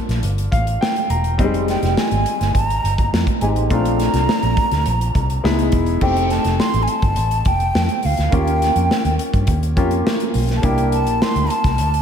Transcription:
Already playing: grand piano A#3 D4 F4 A4
0.09 fingered electric bass A#1, snare, closed hi-hat
0.23 fingered electric bass G1, closed hi-hat
0.38 closed hi-hat
0.52 fingered electric bass A1, grand piano F5, kick, closed hi-hat
0.67 closed hi-hat
0.81 grand piano G5, snare
0.96 closed hi-hat
1.10 fingered electric bass E1, grand piano A#5, closed hi-hat
1.24 closed hi-hat
1.39 fingered electric bass F1, grand piano G3 C4 D#4, kick, closed hi-hat
1.44 grand piano G#3
1.54 closed hi-hat
1.68 flute G5, snare, closed hi-hat
1.82 fingered electric bass F1, snare, closed hi-hat
1.97 flute G#5, snare
2.11 fingered electric bass G#1, closed hi-hat
2.26 closed hi-hat
2.41 fingered electric bass G1, snare, closed hi-hat
2.55 fingered electric bass G#1, flute A#5, kick, closed hi-hat
2.70 closed hi-hat
2.84 fingered electric bass G1, closed hi-hat
2.98 kick, closed hi-hat
3.13 fingered electric bass F2, snare
3.27 kick, closed hi-hat
3.41 fingered electric bass G#1, grand piano G#3 C4 D#4 G4, flute G#5, closed hi-hat
3.56 fingered electric bass A1, closed hi-hat
3.70 fingered electric bass A#1, grand piano A3 C4 D4 F4, flute A#5, kick, closed hi-hat
3.85 closed hi-hat
4.00 snare, closed hi-hat
4.13 fingered electric bass C2, snare, closed hi-hat
4.29 snare
4.43 fingered electric bass A#1, closed hi-hat
4.57 kick, closed hi-hat
4.71 fingered electric bass D2, snare, closed hi-hat
4.86 fingered electric bass A#1, closed hi-hat
5.01 closed hi-hat
5.15 fingered electric bass C2, kick, closed hi-hat
5.30 closed hi-hat
5.44 fingered electric bass C#2, grand piano G#3 B3 D#4 E4, snare
5.59 closed hi-hat
5.72 fingered electric bass E1, kick, closed hi-hat
5.86 closed hi-hat
6.01 fingered electric bass F1, grand piano A3 C4 D#4 G4, flute G5, kick, crash
6.16 closed hi-hat
6.30 flute A5, snare, closed hi-hat
6.44 fingered electric bass F1, snare, closed hi-hat
6.60 flute C6, snare
6.74 fingered electric bass A1, closed hi-hat
6.83 flute G#5
6.88 flute A5, closed hi-hat
7.02 fingered electric bass G1, kick, closed hi-hat
7.16 fingered electric bass A1, closed hi-hat
7.31 closed hi-hat
7.45 fingered electric bass F1, flute G5, kick, closed hi-hat
7.60 closed hi-hat
7.75 fingered electric bass F2, snare
7.89 closed hi-hat
8.03 fingered electric bass D2, flute F5, open hi-hat
8.17 fingered electric bass D2, snare, closed hi-hat
8.31 fingered electric bass D#2, grand piano A#3 C#4 F4 G4, flute G5, kick, closed hi-hat
8.47 closed hi-hat
8.62 snare, closed hi-hat
8.75 fingered electric bass F2, closed hi-hat
8.91 snare
9.05 fingered electric bass D#2, closed hi-hat
9.19 closed hi-hat
9.34 fingered electric bass G2, kick, closed hi-hat
9.47 fingered electric bass D#2, kick, closed hi-hat
9.63 closed hi-hat
9.76 fingered electric bass F2, grand piano A#3 C#4 F4 G4, kick, closed hi-hat
9.91 closed hi-hat
10.07 snare
10.20 closed hi-hat
10.34 fingered electric bass B1, open hi-hat
10.49 snare, closed hi-hat
10.56 flute A5
10.62 fingered electric bass C2, grand piano A#3 D4 E4 G4, flute G5, kick, closed hi-hat
10.78 closed hi-hat
10.92 flute A5, closed hi-hat
11.07 fingered electric bass A#1, closed hi-hat
11.22 flute C6, snare
11.35 fingered electric bass D2, closed hi-hat
11.50 flute A5, closed hi-hat
11.64 fingered electric bass C2, kick, snare, closed hi-hat
11.78 fingered electric bass D2, closed hi-hat
11.94 closed hi-hat

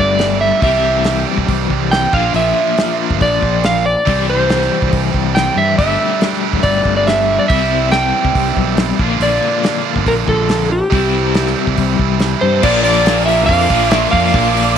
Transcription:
Already playing: fingered electric bass G1, overdriven electric guitar G3 A3 D4 G4, electric slide guitar D5
0.19 snare, open hi-hat
0.41 electric slide guitar E5
0.62 fingered electric bass C2, overdriven electric guitar C3 E3 G3 C4 G4, electric slide guitar E5, kick, open hi-hat
1.04 snare, open hi-hat
1.37 fingered electric bass C2, kick
1.48 fingered electric bass C2, kick, open hi-hat
1.70 fingered electric bass C2, kick
1.91 electric slide guitar G5, snare, open hi-hat
2.13 fingered electric bass A#1, overdriven electric guitar A#2 F3 A#3 D4 F4, electric slide guitar F5, kick
2.34 fingered electric bass A#1, electric slide guitar E5, open hi-hat
2.78 snare, open hi-hat
3.10 fingered electric bass G1, kick
3.21 fingered electric bass A#1, electric slide guitar D5, kick, open hi-hat
3.42 fingered electric bass A#1, kick
3.64 electric slide guitar F5, snare, open hi-hat
3.86 electric slide guitar D5
4.06 fingered electric bass C2, overdriven electric guitar C3 E3 G3 C4 G4, kick, open hi-hat
4.30 electric slide guitar C5
4.49 snare, open hi-hat
4.62 snare
4.82 fingered electric bass C2, kick
4.93 fingered electric bass C2, kick, open hi-hat
5.14 fingered electric bass C2, kick
5.35 electric slide guitar G5, snare, open hi-hat
5.56 fingered electric bass G2, electric slide guitar E5
5.78 fingered electric bass G1, overdriven electric guitar G3 A3 D4 G4, electric slide guitar E5, kick, open hi-hat
6.21 snare, open hi-hat
6.33 snare
6.53 fingered electric bass E1, kick
6.63 fingered electric bass G1, electric slide guitar D5, kick, open hi-hat
6.85 fingered electric bass G1, kick
6.97 electric slide guitar D5
7.07 electric slide guitar E5, snare, open hi-hat
7.39 electric slide guitar D5
7.48 fingered electric bass C2, overdriven electric guitar C3 G3 C4, distorted electric guitar E3, electric slide guitar E5, kick, open hi-hat
7.53 overdriven electric guitar E4
7.91 electric slide guitar G5, snare, open hi-hat
8.24 fingered electric bass C2, kick
8.35 fingered electric bass C2, kick, open hi-hat
8.56 fingered electric bass B1, kick
8.77 snare, open hi-hat
8.99 fingered electric bass A#1, overdriven electric guitar A#2 D3 F3 A#3 F4, distorted electric guitar D4, kick
9.20 fingered electric bass A#1, electric slide guitar D5, open hi-hat
9.64 snare, open hi-hat
9.96 fingered electric bass G1, kick
10.06 fingered electric bass A#1, electric slide guitar A#4, kick, open hi-hat
10.28 fingered electric bass A#1, electric slide guitar A4, kick
10.49 snare, open hi-hat
10.72 electric slide guitar G4
10.91 fingered electric bass C2, overdriven electric guitar C3 G3 C4 E4, distorted electric guitar E3, kick, open hi-hat
11.34 snare, open hi-hat
11.46 snare
11.67 fingered electric bass C2, kick
11.77 fingered electric bass C2, kick, open hi-hat
11.99 fingered electric bass C2, kick
12.20 snare, open hi-hat
12.41 fingered electric bass G2, lead electric guitar A4, electric slide guitar C5
12.62 fingered electric bass A#1, overdriven electric guitar A#2 F3 A#3, distorted electric guitar D3 F4, tonewheel organ A#3 D4 F4 D5, reed electric piano D4 F4 A#4 D5, lead electric guitar A#4, electric slide guitar D5, kick, crash
12.66 overdriven electric guitar D4
12.83 overdriven electric guitar F3 A#3 D4, reed electric piano D4 F4 A#4 D5, lead electric guitar A#4, electric slide guitar D5, open hi-hat
13.05 overdriven electric guitar A#2 F3 A#3, reed electric piano D4 F4 A#4 F5, snare, open hi-hat, tambourine
13.09 overdriven electric guitar D4
13.26 distorted electric guitar A#2 F3 A#3, reed electric piano D4 F4 A#4 D5, lead electric guitar A#4, electric slide guitar E5, open hi-hat
13.46 fingered electric bass F2, reed electric piano D4 F4 A#4 D5, lead electric guitar D5, electric slide guitar F5, kick, open hi-hat
13.69 fingered electric bass A#1, distorted electric guitar A#2 D3 F4, overdriven electric guitar F3 A#3 D4, reed electric piano D4 F4 A#4 D5, kick, open hi-hat
13.90 overdriven electric guitar A#2 F3 A#3 D4, distorted electric guitar D3 F4, reed electric piano D4 F4 A#4 D5, lead electric guitar C#5, electric slide guitar E5, snare, open hi-hat, tambourine
14.11 fingered electric bass F2, overdriven electric guitar F3 A#3 D4, reed electric piano D4 F4 A#4 D5, lead electric guitar D5, electric slide guitar F5, kick, open hi-hat
14.33 fingered electric bass A#1, overdriven electric guitar A#2 F3 A#3 D4, distorted electric guitar D3 F4, reed electric piano D4 F4 A#4 D5, kick, open hi-hat
14.54 overdriven electric guitar F3 A#3 D4, reed electric piano D4 F4 A#4 D5, open hi-hat

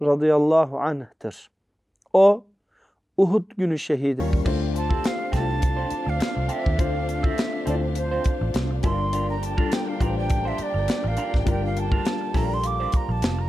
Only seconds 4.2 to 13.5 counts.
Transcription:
Already playing: fingered electric bass D#2, clean electric guitar G3 C#4 F4, grand piano G3 A#3 C#4 F4 A#4, string section C#5 C#6
4.32 muted clean electric guitar stroke, kick
4.44 fingered electric bass D2, french horn section D3 F3 A3 C4 F4, grand piano A3 D4 F4 C5, clean electric guitar C4 F4 A4, string section D4 C5 F5, kick, crash
4.61 muted clean electric guitar stroke
4.74 flute A5, celesta C6, muted clean electric guitar stroke, closed hi-hat
4.89 grand piano A3 D4 F4 G4, clean electric guitar C4 F4 A4, kick
5.04 flute F5, snare, closed hi-hat
5.19 muted clean electric guitar stroke
5.32 fingered electric bass C2, grand piano A3 D4 E4 A4, clean electric guitar C4 F4 A4, flute A5, kick, snare, closed hi-hat
5.40 grand piano F4
5.48 muted clean electric guitar stroke
5.61 muted clean electric guitar stroke, kick, closed hi-hat
5.77 clean electric guitar C4 F4 C5
5.90 muted fingered electric bass stroke, closed hi-hat
6.06 fingered electric bass D2, flute F5, muted clean electric guitar stroke
6.20 muted clean electric guitar stroke, muted fingered electric bass stroke, snare, closed hi-hat
6.35 fingered electric bass C2, muted clean electric guitar stroke
6.49 clean electric guitar C4 F4 A4, flute E5, closed hi-hat
6.65 fingered electric bass D#2, muted clean electric guitar stroke, kick
6.78 fingered electric bass D2, grand piano A3 D4 F4 C5, clean electric guitar C4 F4 A4, french horn section F4, flute F5, kick, closed hi-hat
6.94 muted clean electric guitar stroke
7.08 muted clean electric guitar stroke, closed hi-hat
7.23 grand piano A3 D4 F4 A4, clean electric guitar C4 F4 A4, flute E5, kick
7.38 snare, closed hi-hat
7.53 muted clean electric guitar stroke
7.66 fingered electric bass D2, grand piano A3 D4 E4 C5, clean electric guitar C4 F4 A4, flute D5, closed hi-hat
7.74 grand piano F4
7.82 muted clean electric guitar stroke
7.95 flute C5, muted clean electric guitar stroke, closed hi-hat
8.11 clean electric guitar C4 F4 C5
8.24 muted fingered electric bass stroke, kick, closed hi-hat
8.41 fingered electric bass A1, muted clean electric guitar stroke
8.54 fingered electric bass C2, muted clean electric guitar stroke, snare, closed hi-hat
8.71 muted clean electric guitar stroke
8.83 fingered electric bass G1, french horn section G3 A#3 F4, grand piano G3 D4 F4 A#4, clean electric guitar D4 F4 A#4, string section D4 A#4 G5, flute C6, kick, closed hi-hat
9.00 muted clean electric guitar stroke
9.13 clean electric guitar D4 F4 A#4, closed hi-hat
9.29 flute A#5, muted clean electric guitar stroke
9.42 flute A5, muted clean electric guitar stroke, closed hi-hat
9.58 grand piano G3 D4 F4 A4, clean electric guitar D4 F4 A#4, kick
9.72 flute G5, snare, closed hi-hat
9.87 flute F5, muted clean electric guitar stroke
10.00 fingered electric bass A1, grand piano G3 D4 F4 B4, clean electric guitar D4 F4 A#4, flute G5, kick, closed hi-hat
10.09 grand piano C5
10.16 flute G5, muted clean electric guitar stroke
10.30 celesta A5, muted clean electric guitar stroke, kick, closed hi-hat
10.45 clean electric guitar D4 F4 C5, flute E5
10.58 muted fingered electric bass stroke, muted clean electric guitar stroke, closed hi-hat
10.62 flute D5
10.74 fingered electric bass G1, muted clean electric guitar stroke
10.88 muted clean electric guitar stroke, muted fingered electric bass stroke, snare, closed hi-hat
11.04 fingered electric bass A1, flute F5, muted clean electric guitar stroke
11.17 clean electric guitar D4 F4 A#4, closed hi-hat
11.33 fingered electric bass G#1, muted clean electric guitar stroke, kick, snare
11.45 fingered electric bass G1, grand piano G3 D4 F4 A#4, clean electric guitar D4 F4 A#4, kick, closed hi-hat
11.50 flute G5
11.62 flute F5, muted clean electric guitar stroke
11.76 flute A5, muted clean electric guitar stroke, closed hi-hat
11.91 grand piano G3 D4 F4 G4, clean electric guitar D4 F4 A#4, kick
12.05 snare, closed hi-hat
12.21 muted clean electric guitar stroke
12.34 fingered electric bass A#1, grand piano G3 D4 F4 A4, clean electric guitar D4 F4 A#4, celesta G5, flute A#5, kick, snare, open hi-hat
12.43 grand piano A#4
12.50 flute C6, muted clean electric guitar stroke
12.64 celesta F5, flute D6, muted clean electric guitar stroke, closed hi-hat
12.80 clean electric guitar D4 F4 C5
12.92 muted clean electric guitar stroke, muted fingered electric bass stroke, kick, closed hi-hat
12.97 flute A#5
13.09 fingered electric bass A#1, flute A5, muted clean electric guitar stroke
13.22 fingered electric bass F1, muted clean electric guitar stroke, snare, closed hi-hat
13.39 flute A#5, muted clean electric guitar stroke

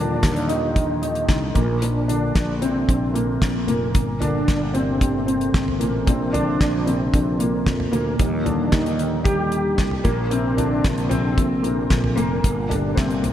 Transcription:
Already playing: fretless electric bass D#2, grand piano A#2 D3 F3 G3 A#3 D4 F4
0.23 fretless electric bass D#2, kick, snare, closed hi-hat
0.36 closed hi-hat
0.48 grand piano D#3 D#4, closed hi-hat
0.76 kick, closed hi-hat
1.02 grand piano D#3 D#4, closed hi-hat
1.15 closed hi-hat
1.29 fretless electric bass C2, kick, snare, closed hi-hat
1.54 fretless electric bass A#1, grand piano A#2 A#3, kick, closed hi-hat
1.81 grand piano F3 A#3 D4, closed hi-hat
2.08 grand piano D3 D4, closed hi-hat
2.35 fretless electric bass A#1, kick, snare, closed hi-hat
2.62 grand piano C3 C4, closed hi-hat
2.88 fretless electric bass A#1, kick, closed hi-hat
3.14 grand piano A#2 A#3, closed hi-hat
3.42 fretless electric bass A#1, kick, snare, closed hi-hat
3.67 fretless electric bass F1, grand piano A#2 A#3, closed hi-hat
3.95 fretless electric bass G1, kick, closed hi-hat
4.20 grand piano D3 D4, closed hi-hat, floor tom
4.48 fretless electric bass G1, kick, snare, closed hi-hat
4.74 grand piano C3 G3 A3 A#3 C4, closed hi-hat
5.01 kick, closed hi-hat
5.26 grand piano C3 C4, closed hi-hat
5.41 closed hi-hat
5.54 fretless electric bass G1, kick, snare, closed hi-hat
5.68 floor tom
5.80 fretless electric bass A1, grand piano A#2 A#3, closed hi-hat
6.07 fretless electric bass A#1, grand piano C3 F3 A#3 C4 D4, kick, closed hi-hat
6.33 grand piano D3 D4, closed hi-hat, floor tom
6.61 fretless electric bass A#1, kick, snare, closed hi-hat
6.86 grand piano C3 F3 A#3 C4 D4, closed hi-hat
7.14 fretless electric bass A#1, kick, closed hi-hat
7.39 grand piano A#2 A#3, closed hi-hat
7.66 fretless electric bass F2, kick, snare, closed hi-hat
7.80 floor tom
7.92 fretless electric bass D2, grand piano A#2 A#3, closed hi-hat
8.19 fretless electric bass D#2, grand piano F3 G3 D#4, kick, closed hi-hat
8.45 grand piano D3 D4, closed hi-hat, floor tom
8.72 fretless electric bass D#2, grand piano D#3 D#4, kick, snare, closed hi-hat
8.86 closed hi-hat
8.99 closed hi-hat
9.24 grand piano G3 G4, kick, closed hi-hat
9.52 closed hi-hat
9.78 fretless electric bass C2, kick, snare, closed hi-hat
9.91 floor tom
10.04 fretless electric bass A#1, grand piano A#2 A#3, kick, closed hi-hat
10.31 grand piano C3 C4, closed hi-hat
10.57 grand piano D3 D4, closed hi-hat, floor tom
10.84 fretless electric bass A#1, grand piano F3 A#3, kick, snare, closed hi-hat
10.98 closed hi-hat
11.09 grand piano C3 C4, closed hi-hat, floor tom
11.38 fretless electric bass A#1, kick, closed hi-hat
11.62 grand piano A#2 A#3, closed hi-hat
11.90 fretless electric bass A#1, kick, snare, closed hi-hat
12.04 floor tom
12.16 fretless electric bass F1, grand piano A#2 A#3, closed hi-hat
12.44 fretless electric bass G1, kick, closed hi-hat
12.69 grand piano D3 G3 A3 A#3 D4, closed hi-hat, floor tom
12.95 fretless electric bass G1, grand piano C3 C4, kick, snare, closed hi-hat
13.10 closed hi-hat
13.22 grand piano A#2 A#3, closed hi-hat, floor tom

